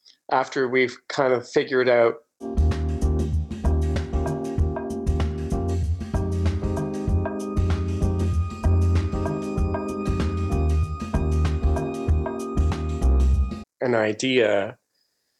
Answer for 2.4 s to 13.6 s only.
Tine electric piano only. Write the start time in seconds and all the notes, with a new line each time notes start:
Already playing: A#3 C#4 F4 G4
2.57 A#3 C#4 F4 G4
3.02 A#3 C#4 F4 G4
3.64 A#3 C#4 F4 G4
4.13 A#3 C#4 F4 G4
4.58 A#3 C#4 F4 G4
5.07 A#3 C#4 F4 G4
5.52 A#3 C#4 F4 G4
6.14 G#3 C4 D#4 G4
6.62 G#3 C4 D#4 G4
7.07 G#3 C4 D#4 G4
7.56 G#3 C4 D#4 G4
8.01 G#3 C4 D#4 G4
8.63 G#3 C4 D#4 G4
9.12 G#3 C4 D#4 G4
9.56 G#3 C4 D#4 G4
10.05 G#3 C4 D#4 G4
10.50 A#3 C#4 F4 G4
11.13 A#3 C#4 F4 G4
11.62 A#3 C#4 F4 G4
12.07 A#3 C#4 F4 G4
12.56 A#3 C#4 F4 G4
13.01 A#3 C#4 F4 G4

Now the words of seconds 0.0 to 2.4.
after we've kind of figured out